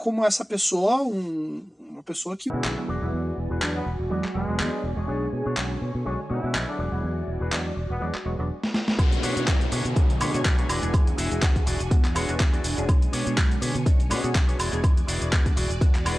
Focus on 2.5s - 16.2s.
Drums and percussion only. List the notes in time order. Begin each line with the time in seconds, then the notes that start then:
2.64 clap
3.62 clap
4.24 clap
4.60 clap
5.57 clap
6.55 clap
7.52 clap
8.15 clap
8.64 snare
8.74 snare
8.88 snare
8.99 kick, closed hi-hat, high woodblock, shaker
9.12 closed hi-hat, shaker
9.23 open hi-hat, shaker
9.37 closed hi-hat, shaker
9.47 kick, clap, closed hi-hat, shaker
9.61 closed hi-hat, shaker
9.72 open hi-hat, shaker
9.85 closed hi-hat, shaker
9.96 kick, closed hi-hat, shaker
10.10 closed hi-hat, shaker
10.21 open hi-hat, high woodblock, shaker
10.34 closed hi-hat, shaker
10.45 kick, clap, closed hi-hat, shaker
10.58 closed hi-hat, shaker
10.69 open hi-hat, high woodblock, shaker
10.83 closed hi-hat, shaker
10.94 kick, closed hi-hat, high woodblock, shaker
11.07 closed hi-hat, shaker
11.18 open hi-hat, shaker
11.32 closed hi-hat, shaker
11.42 kick, clap, closed hi-hat, shaker
11.56 kick, closed hi-hat, shaker
11.67 open hi-hat, shaker
11.80 closed hi-hat, shaker
11.91 kick, closed hi-hat, shaker
12.05 clap, closed hi-hat, shaker
12.16 open hi-hat, high woodblock, shaker
12.29 closed hi-hat, shaker
12.40 kick, clap, closed hi-hat, shaker
12.54 closed hi-hat, shaker
12.64 open hi-hat, shaker
12.78 closed hi-hat, shaker
12.89 kick, closed hi-hat, high woodblock, shaker
13.02 closed hi-hat, shaker
13.13 open hi-hat, shaker
13.27 closed hi-hat, shaker
13.37 kick, clap, closed hi-hat, shaker
13.51 closed hi-hat, shaker
13.62 open hi-hat, shaker
13.75 closed hi-hat, shaker
13.86 kick, closed hi-hat, shaker
14.00 closed hi-hat, shaker
14.11 open hi-hat, high woodblock, shaker
14.24 closed hi-hat, shaker
14.35 kick, clap, closed hi-hat, shaker
14.49 closed hi-hat, shaker
14.60 open hi-hat, high woodblock, shaker
14.73 closed hi-hat, shaker
14.84 kick, closed hi-hat, high woodblock, shaker
14.97 closed hi-hat, shaker
15.08 open hi-hat, shaker
15.22 closed hi-hat, shaker
15.32 kick, clap, closed hi-hat, shaker
15.46 kick, closed hi-hat, shaker
15.57 open hi-hat, shaker
15.71 closed hi-hat, shaker
15.81 kick, closed hi-hat, shaker
15.95 clap, closed hi-hat, shaker
16.06 open hi-hat, high woodblock, shaker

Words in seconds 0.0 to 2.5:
como essa pessoa, um, uma pessoa que